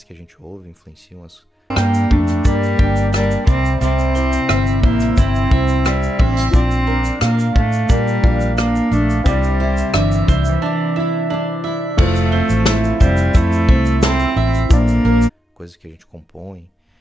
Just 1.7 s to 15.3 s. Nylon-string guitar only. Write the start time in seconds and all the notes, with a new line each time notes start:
Already playing: G2 D4 G4
2.10 D4
2.45 A#3
2.79 D4
3.14 A#3
3.48 C3
3.81 C3
4.16 E4
4.50 C4
4.83 E4
5.17 C4
5.51 E4
5.85 C4
6.20 D4
6.37 E4
6.87 D4
7.56 D4
7.89 A#3
8.24 D4
8.92 D4
9.26 C3
9.60 E4
9.94 D4
10.29 E4
10.63 D4
10.97 E4
11.31 D4
11.64 E4
11.98 F3
12.33 C4
12.66 E4
13.01 C4
13.34 E4
13.69 C4
14.03 A4
14.36 E4
15.05 A#3